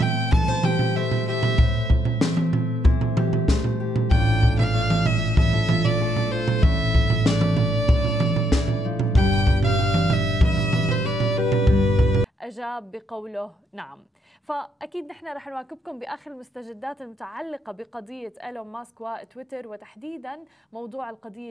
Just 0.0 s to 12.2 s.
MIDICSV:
0, 0, Header, 1, 5, 480
1, 0, Start_track
1, 0, Tempo, 630252
1, 1214, Time_signature, 4, 2, 24, 8
1, 9324, End_track
2, 0, Start_track
2, 0, Title_t, "Fiddle"
2, 0, Program_c, 0, 110
2, 15, Note_on_c, 0, 79, 77
2, 242, Note_off_c, 0, 79, 0
2, 247, Note_on_c, 0, 81, 90
2, 493, Note_on_c, 0, 79, 80
2, 505, Note_off_c, 0, 81, 0
2, 731, Note_on_c, 0, 76, 73
2, 742, Note_off_c, 0, 79, 0
2, 965, Note_off_c, 0, 76, 0
2, 969, Note_on_c, 0, 76, 69
2, 1422, Note_off_c, 0, 76, 0
2, 3127, Note_on_c, 0, 79, 81
2, 3466, Note_off_c, 0, 79, 0
2, 3493, Note_on_c, 0, 77, 85
2, 3853, Note_on_c, 0, 76, 83
2, 3864, Note_off_c, 0, 77, 0
2, 4088, Note_off_c, 0, 76, 0
2, 4092, Note_on_c, 0, 76, 84
2, 4452, Note_on_c, 0, 74, 77
2, 4463, Note_off_c, 0, 76, 0
2, 4810, Note_on_c, 0, 72, 70
2, 4822, Note_off_c, 0, 74, 0
2, 5045, Note_on_c, 0, 76, 80
2, 5057, Note_off_c, 0, 72, 0
2, 5539, Note_on_c, 0, 74, 72
2, 5551, Note_off_c, 0, 76, 0
2, 6737, Note_off_c, 0, 74, 0
2, 6976, Note_on_c, 0, 79, 88
2, 7310, Note_off_c, 0, 79, 0
2, 7340, Note_on_c, 0, 77, 84
2, 7710, Note_on_c, 0, 76, 79
2, 7722, Note_off_c, 0, 77, 0
2, 7942, Note_off_c, 0, 76, 0
2, 7950, Note_on_c, 0, 76, 80
2, 8311, Note_on_c, 0, 72, 76
2, 8322, Note_off_c, 0, 76, 0
2, 8417, Note_on_c, 0, 74, 71
2, 8429, Note_off_c, 0, 72, 0
2, 8662, Note_on_c, 0, 71, 79
2, 8674, Note_off_c, 0, 74, 0
2, 9324, Note_off_c, 0, 71, 0
2, 9324, End_track
3, 0, Start_track
3, 0, Title_t, "Steel-string acoustic guitar"
3, 0, Program_c, 1, 25
3, 0, Note_on_c, 1, 45, 59
3, 0, Note_on_c, 1, 57, 48
3, 0, Note_on_c, 1, 60, 44
3, 250, Note_on_c, 1, 52, 46
3, 256, Note_on_c, 1, 69, 57
3, 367, Note_off_c, 1, 69, 0
3, 367, Note_on_c, 1, 72, 49
3, 495, Note_on_c, 1, 67, 51
3, 725, Note_off_c, 1, 57, 0
3, 727, Note_off_c, 1, 72, 0
3, 728, Note_on_c, 1, 57, 52
3, 736, Note_on_c, 1, 72, 56
3, 968, Note_off_c, 1, 67, 0
3, 978, Note_on_c, 1, 67, 45
3, 1184, Note_off_c, 1, 52, 0
3, 1187, Note_off_c, 1, 67, 0
3, 1203, Note_off_c, 1, 45, 0
3, 1206, Note_on_c, 1, 45, 55
3, 1683, Note_off_c, 1, 57, 0
3, 1686, Note_on_c, 1, 57, 47
3, 1687, Note_off_c, 1, 60, 0
3, 1690, Note_on_c, 1, 60, 47
3, 2164, Note_on_c, 1, 52, 52
3, 2169, Note_off_c, 1, 72, 0
3, 2172, Note_on_c, 1, 72, 54
3, 2421, Note_on_c, 1, 67, 48
3, 2653, Note_off_c, 1, 57, 0
3, 2656, Note_on_c, 1, 57, 50
3, 2657, Note_off_c, 1, 72, 0
3, 2660, Note_on_c, 1, 72, 51
3, 2886, Note_off_c, 1, 67, 0
3, 2895, Note_on_c, 1, 67, 47
3, 3102, Note_off_c, 1, 52, 0
3, 3107, Note_off_c, 1, 67, 0
3, 3132, Note_off_c, 1, 45, 0
3, 3135, Note_off_c, 1, 57, 0
3, 3136, Note_on_c, 1, 45, 59
3, 3138, Note_off_c, 1, 60, 0
3, 3138, Note_on_c, 1, 57, 49
3, 3142, Note_on_c, 1, 62, 47
3, 3146, Note_on_c, 1, 65, 50
3, 3152, Note_off_c, 1, 72, 0
3, 3155, Note_on_c, 1, 69, 55
3, 3604, Note_off_c, 1, 57, 0
3, 3607, Note_on_c, 1, 57, 46
3, 3610, Note_off_c, 1, 62, 0
3, 3613, Note_on_c, 1, 62, 45
3, 4093, Note_off_c, 1, 45, 0
3, 4096, Note_on_c, 1, 45, 54
3, 4098, Note_off_c, 1, 69, 0
3, 4101, Note_on_c, 1, 69, 47
3, 4334, Note_off_c, 1, 65, 0
3, 4343, Note_on_c, 1, 65, 49
3, 4566, Note_off_c, 1, 57, 0
3, 4569, Note_off_c, 1, 69, 0
3, 4575, Note_on_c, 1, 57, 56
3, 4580, Note_on_c, 1, 69, 51
3, 4812, Note_off_c, 1, 65, 0
3, 4821, Note_on_c, 1, 65, 46
3, 5027, Note_off_c, 1, 57, 0
3, 5030, Note_off_c, 1, 65, 0
3, 5050, Note_off_c, 1, 45, 0
3, 5059, Note_on_c, 1, 45, 59
3, 5533, Note_on_c, 1, 57, 47
3, 5537, Note_off_c, 1, 62, 0
3, 5540, Note_on_c, 1, 62, 43
3, 6006, Note_off_c, 1, 45, 0
3, 6011, Note_off_c, 1, 69, 0
3, 6015, Note_on_c, 1, 45, 46
3, 6020, Note_on_c, 1, 69, 59
3, 6493, Note_on_c, 1, 52, 55
3, 6734, Note_off_c, 1, 52, 0
3, 6739, Note_on_c, 1, 53, 52
3, 6945, Note_off_c, 1, 57, 0
3, 6974, Note_on_c, 1, 55, 59
3, 6975, Note_off_c, 1, 45, 0
3, 6977, Note_off_c, 1, 53, 0
3, 6977, Note_off_c, 1, 69, 0
3, 6981, Note_off_c, 1, 62, 0
3, 6984, Note_on_c, 1, 62, 50
3, 6987, Note_on_c, 1, 67, 55
3, 6992, Note_on_c, 1, 71, 59
3, 7450, Note_off_c, 1, 62, 0
3, 7453, Note_on_c, 1, 62, 46
3, 7454, Note_off_c, 1, 67, 0
3, 7457, Note_on_c, 1, 67, 45
3, 7936, Note_on_c, 1, 50, 51
3, 7937, Note_off_c, 1, 71, 0
3, 7940, Note_on_c, 1, 71, 58
3, 8178, Note_off_c, 1, 71, 0
3, 8181, Note_on_c, 1, 71, 54
3, 8409, Note_off_c, 1, 62, 0
3, 8412, Note_on_c, 1, 62, 53
3, 8415, Note_off_c, 1, 71, 0
3, 8418, Note_on_c, 1, 71, 55
3, 8663, Note_off_c, 1, 67, 0
3, 8666, Note_on_c, 1, 67, 49
3, 8894, Note_off_c, 1, 50, 0
3, 8895, Note_off_c, 1, 55, 0
3, 8898, Note_on_c, 1, 55, 57
3, 9324, Note_off_c, 1, 55, 0
3, 9324, Note_off_c, 1, 62, 0
3, 9324, Note_off_c, 1, 67, 0
3, 9324, Note_off_c, 1, 71, 0
3, 9324, End_track
4, 0, Start_track
4, 0, Title_t, "Picked electric bass"
4, 0, Program_c, 2, 34
4, 3130, Note_on_c, 2, 33, 60
4, 5023, Note_off_c, 2, 33, 0
4, 5050, Note_on_c, 2, 33, 63
4, 6942, Note_off_c, 2, 33, 0
4, 6971, Note_on_c, 2, 31, 59
4, 8860, Note_off_c, 2, 31, 0
4, 8887, Note_on_c, 2, 31, 60
4, 9324, Note_off_c, 2, 31, 0
4, 9324, End_track
5, 0, Start_track
5, 0, Title_t, "Drums"
5, 4, Note_on_c, 9, 43, 72
5, 80, Note_off_c, 9, 43, 0
5, 245, Note_on_c, 9, 43, 69
5, 245, Note_on_c, 9, 47, 64
5, 248, Note_on_c, 9, 36, 85
5, 321, Note_off_c, 9, 43, 0
5, 321, Note_off_c, 9, 47, 0
5, 325, Note_off_c, 9, 36, 0
5, 366, Note_on_c, 9, 43, 60
5, 442, Note_off_c, 9, 43, 0
5, 483, Note_on_c, 9, 43, 68
5, 483, Note_on_c, 9, 47, 71
5, 559, Note_off_c, 9, 43, 0
5, 559, Note_off_c, 9, 47, 0
5, 603, Note_on_c, 9, 43, 72
5, 679, Note_off_c, 9, 43, 0
5, 849, Note_on_c, 9, 43, 64
5, 925, Note_off_c, 9, 43, 0
5, 1087, Note_on_c, 9, 43, 70
5, 1164, Note_off_c, 9, 43, 0
5, 1204, Note_on_c, 9, 43, 69
5, 1208, Note_on_c, 9, 36, 85
5, 1280, Note_off_c, 9, 43, 0
5, 1284, Note_off_c, 9, 36, 0
5, 1445, Note_on_c, 9, 43, 56
5, 1448, Note_on_c, 9, 36, 56
5, 1521, Note_off_c, 9, 43, 0
5, 1525, Note_off_c, 9, 36, 0
5, 1564, Note_on_c, 9, 43, 58
5, 1640, Note_off_c, 9, 43, 0
5, 1685, Note_on_c, 9, 38, 66
5, 1685, Note_on_c, 9, 47, 57
5, 1761, Note_off_c, 9, 38, 0
5, 1761, Note_off_c, 9, 47, 0
5, 1804, Note_on_c, 9, 47, 66
5, 1880, Note_off_c, 9, 47, 0
5, 1927, Note_on_c, 9, 43, 69
5, 2003, Note_off_c, 9, 43, 0
5, 2169, Note_on_c, 9, 43, 62
5, 2171, Note_on_c, 9, 36, 81
5, 2245, Note_off_c, 9, 43, 0
5, 2247, Note_off_c, 9, 36, 0
5, 2294, Note_on_c, 9, 43, 57
5, 2370, Note_off_c, 9, 43, 0
5, 2414, Note_on_c, 9, 43, 67
5, 2414, Note_on_c, 9, 47, 64
5, 2490, Note_off_c, 9, 43, 0
5, 2490, Note_off_c, 9, 47, 0
5, 2536, Note_on_c, 9, 43, 62
5, 2612, Note_off_c, 9, 43, 0
5, 2652, Note_on_c, 9, 36, 57
5, 2653, Note_on_c, 9, 38, 53
5, 2728, Note_off_c, 9, 36, 0
5, 2729, Note_off_c, 9, 38, 0
5, 2775, Note_on_c, 9, 43, 58
5, 2851, Note_off_c, 9, 43, 0
5, 3013, Note_on_c, 9, 43, 70
5, 3090, Note_off_c, 9, 43, 0
5, 3131, Note_on_c, 9, 43, 67
5, 3132, Note_on_c, 9, 36, 86
5, 3208, Note_off_c, 9, 43, 0
5, 3209, Note_off_c, 9, 36, 0
5, 3373, Note_on_c, 9, 36, 53
5, 3376, Note_on_c, 9, 43, 60
5, 3449, Note_off_c, 9, 36, 0
5, 3452, Note_off_c, 9, 43, 0
5, 3496, Note_on_c, 9, 43, 71
5, 3573, Note_off_c, 9, 43, 0
5, 3735, Note_on_c, 9, 47, 62
5, 3811, Note_off_c, 9, 47, 0
5, 3851, Note_on_c, 9, 43, 74
5, 3927, Note_off_c, 9, 43, 0
5, 4091, Note_on_c, 9, 36, 81
5, 4091, Note_on_c, 9, 43, 66
5, 4091, Note_on_c, 9, 47, 64
5, 4167, Note_off_c, 9, 36, 0
5, 4167, Note_off_c, 9, 43, 0
5, 4167, Note_off_c, 9, 47, 0
5, 4212, Note_on_c, 9, 43, 53
5, 4289, Note_off_c, 9, 43, 0
5, 4330, Note_on_c, 9, 43, 67
5, 4330, Note_on_c, 9, 47, 65
5, 4406, Note_off_c, 9, 43, 0
5, 4406, Note_off_c, 9, 47, 0
5, 4455, Note_on_c, 9, 43, 67
5, 4531, Note_off_c, 9, 43, 0
5, 4695, Note_on_c, 9, 43, 59
5, 4771, Note_off_c, 9, 43, 0
5, 4932, Note_on_c, 9, 43, 67
5, 5009, Note_off_c, 9, 43, 0
5, 5049, Note_on_c, 9, 43, 69
5, 5050, Note_on_c, 9, 36, 90
5, 5125, Note_off_c, 9, 43, 0
5, 5126, Note_off_c, 9, 36, 0
5, 5290, Note_on_c, 9, 36, 56
5, 5290, Note_on_c, 9, 43, 56
5, 5366, Note_off_c, 9, 36, 0
5, 5366, Note_off_c, 9, 43, 0
5, 5408, Note_on_c, 9, 43, 63
5, 5484, Note_off_c, 9, 43, 0
5, 5528, Note_on_c, 9, 38, 65
5, 5528, Note_on_c, 9, 47, 59
5, 5605, Note_off_c, 9, 38, 0
5, 5605, Note_off_c, 9, 47, 0
5, 5644, Note_on_c, 9, 47, 65
5, 5720, Note_off_c, 9, 47, 0
5, 5762, Note_on_c, 9, 43, 76
5, 5838, Note_off_c, 9, 43, 0
5, 6005, Note_on_c, 9, 43, 68
5, 6008, Note_on_c, 9, 36, 92
5, 6081, Note_off_c, 9, 43, 0
5, 6084, Note_off_c, 9, 36, 0
5, 6128, Note_on_c, 9, 43, 58
5, 6204, Note_off_c, 9, 43, 0
5, 6246, Note_on_c, 9, 43, 67
5, 6246, Note_on_c, 9, 47, 64
5, 6322, Note_off_c, 9, 43, 0
5, 6322, Note_off_c, 9, 47, 0
5, 6369, Note_on_c, 9, 43, 69
5, 6445, Note_off_c, 9, 43, 0
5, 6489, Note_on_c, 9, 36, 53
5, 6489, Note_on_c, 9, 38, 59
5, 6565, Note_off_c, 9, 36, 0
5, 6565, Note_off_c, 9, 38, 0
5, 6609, Note_on_c, 9, 43, 62
5, 6685, Note_off_c, 9, 43, 0
5, 6850, Note_on_c, 9, 43, 73
5, 6927, Note_off_c, 9, 43, 0
5, 6971, Note_on_c, 9, 36, 90
5, 6974, Note_on_c, 9, 43, 70
5, 7047, Note_off_c, 9, 36, 0
5, 7050, Note_off_c, 9, 43, 0
5, 7211, Note_on_c, 9, 36, 57
5, 7213, Note_on_c, 9, 43, 60
5, 7287, Note_off_c, 9, 36, 0
5, 7289, Note_off_c, 9, 43, 0
5, 7331, Note_on_c, 9, 43, 65
5, 7407, Note_off_c, 9, 43, 0
5, 7572, Note_on_c, 9, 47, 63
5, 7648, Note_off_c, 9, 47, 0
5, 7692, Note_on_c, 9, 43, 72
5, 7768, Note_off_c, 9, 43, 0
5, 7929, Note_on_c, 9, 36, 90
5, 7932, Note_on_c, 9, 43, 69
5, 7932, Note_on_c, 9, 47, 62
5, 8005, Note_off_c, 9, 36, 0
5, 8008, Note_off_c, 9, 43, 0
5, 8008, Note_off_c, 9, 47, 0
5, 8049, Note_on_c, 9, 43, 56
5, 8125, Note_off_c, 9, 43, 0
5, 8169, Note_on_c, 9, 43, 70
5, 8169, Note_on_c, 9, 47, 61
5, 8245, Note_off_c, 9, 43, 0
5, 8245, Note_off_c, 9, 47, 0
5, 8291, Note_on_c, 9, 43, 68
5, 8367, Note_off_c, 9, 43, 0
5, 8531, Note_on_c, 9, 43, 65
5, 8608, Note_off_c, 9, 43, 0
5, 8773, Note_on_c, 9, 43, 76
5, 8849, Note_off_c, 9, 43, 0
5, 8889, Note_on_c, 9, 36, 90
5, 8890, Note_on_c, 9, 43, 65
5, 8965, Note_off_c, 9, 36, 0
5, 8967, Note_off_c, 9, 43, 0
5, 9130, Note_on_c, 9, 36, 55
5, 9133, Note_on_c, 9, 43, 67
5, 9206, Note_off_c, 9, 36, 0
5, 9209, Note_off_c, 9, 43, 0
5, 9250, Note_on_c, 9, 43, 66
5, 9324, Note_off_c, 9, 43, 0
5, 9324, End_track
0, 0, End_of_file